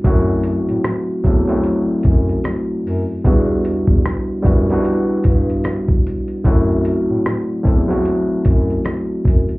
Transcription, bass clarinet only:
0.05 F#2
0.68 A2
1.25 E2
2.05 F#2
2.85 F#2
3.25 E2
3.88 E2
4.44 F#2
5.25 G2
6.45 F#2
7.08 A2
7.65 E2
8.46 F#2
9.25 F#2

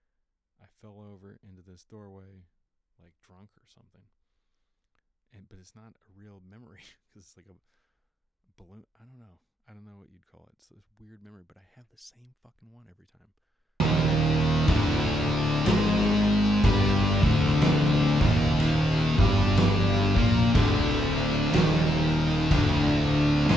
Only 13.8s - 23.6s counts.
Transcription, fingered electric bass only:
Already playing: D#1
14.68 D1
15.67 G#1
16.64 G1
17.23 D1
18.21 D#1
19.19 G1
20.17 A#1
20.55 D1
21.53 D#1
22.51 D1
23.49 G#1

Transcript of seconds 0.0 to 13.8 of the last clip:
I fell over into this doorway, like drunk or something. And but it's not a real memory because it's like a balloon. I don't know. I don't know what you'd call it. It's this weird memory, but I have the same fucking one every time.